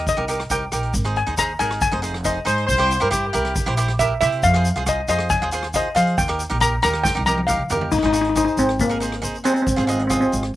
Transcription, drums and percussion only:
0.07 kick loud
0.07 closed hi-hat medium
0.07 shaker medium
0.28 closed hi-hat medium
0.28 shaker medium
0.40 cross-stick medium
0.40 closed hi-hat medium
0.50 kick medium
0.50 closed hi-hat medium
0.50 shaker medium
0.72 cross-stick medium
0.72 closed hi-hat medium
0.72 shaker medium
0.83 closed hi-hat medium
0.93 kick loud
0.93 closed hi-hat medium
0.93 shaker medium
1.05 cross-stick medium
1.16 closed hi-hat medium
1.27 closed hi-hat medium
1.38 kick medium
1.38 cross-stick medium
1.38 closed hi-hat medium
1.38 shaker loud
1.60 closed hi-hat medium
1.60 shaker medium
1.71 cross-stick medium
1.71 closed hi-hat medium
1.81 kick loud
1.81 closed hi-hat medium
1.81 shaker medium
2.03 closed hi-hat medium
2.03 shaker medium
2.14 cross-stick medium
2.14 closed hi-hat medium
2.25 kick medium
2.25 closed hi-hat medium
2.25 shaker medium
2.47 cross-stick medium
2.47 closed hi-hat medium
2.47 shaker medium
2.58 closed hi-hat medium
2.69 kick loud
2.69 closed hi-hat medium
2.69 shaker medium
2.80 cross-stick medium
2.91 closed hi-hat medium
2.91 shaker medium
3.02 closed hi-hat medium
3.12 kick medium
3.12 cross-stick medium
3.12 closed hi-hat medium
3.12 shaker loud
3.34 closed hi-hat medium
3.34 shaker medium
3.45 cross-stick medium
3.45 closed hi-hat medium
3.56 kick loud
3.56 closed hi-hat medium
3.56 shaker medium
3.77 closed hi-hat medium
3.77 shaker medium
3.88 cross-stick medium
3.88 closed hi-hat medium
3.99 kick medium
3.99 closed hi-hat medium
3.99 shaker medium
4.21 cross-stick medium
4.21 closed hi-hat medium
4.21 shaker medium
4.32 closed hi-hat medium
4.43 kick loud
4.43 closed hi-hat medium
4.43 shaker loud
4.54 cross-stick medium
4.65 closed hi-hat medium
4.65 shaker medium
4.76 closed hi-hat medium
4.86 kick medium
4.86 cross-stick medium
4.86 closed hi-hat medium
4.86 shaker loud
5.08 closed hi-hat medium
5.08 shaker medium
5.19 cross-stick medium
5.19 closed hi-hat medium
5.29 kick loud
5.29 closed hi-hat medium
5.29 shaker medium
5.51 closed hi-hat medium
5.51 shaker medium
5.63 cross-stick medium
5.63 closed hi-hat medium
5.74 kick medium
5.74 closed hi-hat medium
5.74 shaker loud
5.96 cross-stick medium
5.96 closed hi-hat medium
5.96 shaker medium
6.07 closed hi-hat medium
6.18 kick loud
6.18 closed hi-hat medium
6.18 shaker loud
6.29 cross-stick medium
6.39 closed hi-hat medium
6.39 shaker medium
6.51 closed hi-hat medium
6.61 kick medium
6.61 cross-stick medium
6.61 closed hi-hat medium
6.61 shaker loud
6.83 closed hi-hat medium
6.83 shaker medium
6.93 cross-stick medium
6.93 closed hi-hat medium
7.05 kick loud
7.05 snare medium
7.05 shaker medium
7.26 high tom medium
7.26 shaker medium
7.38 high tom medium
7.48 kick medium
7.48 mid tom medium
7.48 shaker loud
7.70 floor tom medium
7.70 shaker medium
7.81 floor tom medium
7.92 kick loud
7.92 crash medium
7.92 shaker loud
8.03 cross-stick medium
8.14 closed hi-hat medium
8.14 shaker medium
8.25 closed hi-hat medium
8.36 kick medium
8.36 cross-stick medium
8.36 closed hi-hat medium
8.36 shaker loud
8.47 shaker soft
8.57 closed hi-hat medium
8.57 shaker medium
8.69 cross-stick medium
8.69 closed hi-hat medium
8.79 kick loud
8.79 closed hi-hat medium
8.79 shaker medium
8.91 shaker soft
9.02 closed hi-hat medium
9.02 shaker medium
9.12 cross-stick medium
9.12 closed hi-hat medium
9.23 kick medium
9.23 closed hi-hat medium
9.23 shaker medium
9.35 shaker soft
9.45 cross-stick medium
9.45 closed hi-hat medium
9.45 shaker medium
9.56 closed hi-hat medium
9.56 shaker soft
9.66 kick loud
9.66 closed hi-hat medium
9.66 shaker medium
9.78 cross-stick medium
9.78 shaker soft
9.88 closed hi-hat medium
9.88 shaker medium
9.99 closed hi-hat medium
10.10 kick medium
10.10 cross-stick medium
10.10 closed hi-hat medium
10.10 shaker medium
10.22 shaker soft
10.32 closed hi-hat medium
10.32 shaker medium
10.43 cross-stick medium
10.43 closed hi-hat medium

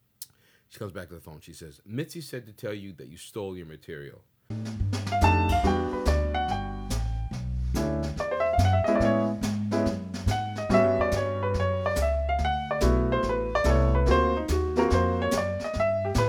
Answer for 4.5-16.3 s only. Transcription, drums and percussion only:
4.65 snare soft
4.93 snare medium
5.07 snare medium
5.21 snare medium
5.21 hi-hat pedal medium
5.49 kick medium
5.49 crash medium
5.63 brush sweep medium
5.63 snare soft
6.05 snare medium
6.05 hi-hat pedal medium
6.48 brush sweep soft
6.48 snare soft
6.90 snare medium
6.90 hi-hat pedal medium
7.33 brush sweep soft
7.33 snare soft
7.75 snare medium
7.75 hi-hat pedal medium
8.02 snare soft
8.17 brush sweep medium
8.17 snare soft
8.58 snare medium
8.58 hi-hat pedal medium
8.86 snare soft
9.00 brush sweep medium
9.00 snare soft
9.42 snare medium
9.42 hi-hat pedal medium
9.71 snare soft
9.86 brush sweep medium
9.86 snare soft
10.14 snare medium
10.27 snare medium
10.27 hi-hat pedal medium
10.55 snare soft
10.70 brush sweep soft
10.70 snare soft
11.11 snare medium
11.11 hi-hat pedal medium
11.54 brush sweep medium
11.54 snare soft
11.95 snare medium
11.95 hi-hat pedal medium
12.39 brush sweep soft
12.39 snare medium
12.80 snare medium
12.80 hi-hat pedal medium
13.23 brush sweep medium
13.23 snare soft
13.64 snare medium
13.64 hi-hat pedal medium
14.06 brush sweep soft
14.06 snare soft
14.48 snare medium
14.48 hi-hat pedal medium
14.76 snare soft
14.90 brush sweep soft
14.90 snare soft
15.31 snare medium
15.31 hi-hat pedal medium
15.60 snare soft
15.73 brush sweep medium
15.73 snare medium
16.14 snare medium
16.14 hi-hat pedal medium

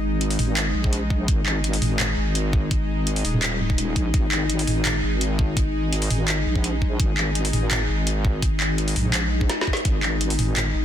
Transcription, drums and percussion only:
0.21 closed hi-hat medium
0.31 open hi-hat medium
0.39 mid tom medium
0.39 open hi-hat medium
0.57 clap loud
0.57 closed hi-hat medium
0.84 kick medium
0.93 closed hi-hat medium
1.10 kick medium
1.28 kick loud
1.28 closed hi-hat medium
1.46 clap medium
1.64 closed hi-hat medium
1.73 open hi-hat medium
1.82 mid tom soft
1.82 open hi-hat medium
2.00 clap loud
2.00 closed hi-hat medium
2.00 mid tom medium
2.35 closed hi-hat medium
2.53 kick loud
2.71 kick loud
2.71 closed hi-hat medium
3.07 closed hi-hat medium
3.16 open hi-hat medium
3.25 open hi-hat medium
3.34 mid tom medium
3.43 clap loud
3.43 closed hi-hat medium
3.60 mid tom soft
3.70 kick medium
3.78 closed hi-hat medium
3.96 kick medium
3.96 closed hi-hat soft
4.14 kick loud
4.14 closed hi-hat medium
4.32 clap medium
4.50 closed hi-hat medium
4.59 open hi-hat medium
4.67 mid tom medium
4.67 open hi-hat medium
4.85 clap loud
4.85 closed hi-hat medium
4.85 mid tom medium
5.21 closed hi-hat medium
5.39 kick loud
5.57 kick loud
5.57 closed hi-hat medium
5.93 closed hi-hat medium
6.02 open hi-hat medium
6.10 mid tom medium
6.10 open hi-hat medium
6.28 clap loud
6.28 closed hi-hat medium
6.56 kick medium
6.64 closed hi-hat medium
6.82 kick medium
7.00 kick loud
7.00 closed hi-hat medium
7.17 clap medium
7.35 closed hi-hat medium
7.45 open hi-hat medium
7.53 mid tom medium
7.53 open hi-hat medium
7.71 clap loud
7.71 closed hi-hat medium
7.71 mid tom medium
8.07 closed hi-hat medium
8.25 kick loud
8.42 kick loud
8.42 closed hi-hat medium
8.60 clap medium
8.78 closed hi-hat medium
8.88 open hi-hat medium
8.96 mid tom soft
8.96 open hi-hat medium
9.01 mid tom soft
9.05 mid tom soft
9.10 mid tom soft
9.14 clap loud
9.14 closed hi-hat medium
9.41 kick medium
9.49 snare medium
9.49 closed hi-hat medium
9.61 snare medium
9.67 kick medium
9.73 snare loud
9.73 closed hi-hat soft
9.85 kick loud
9.85 closed hi-hat medium
10.03 clap medium
10.21 closed hi-hat medium
10.30 open hi-hat medium
10.39 mid tom medium
10.39 open hi-hat medium
10.57 clap loud
10.57 closed hi-hat medium
10.57 mid tom medium

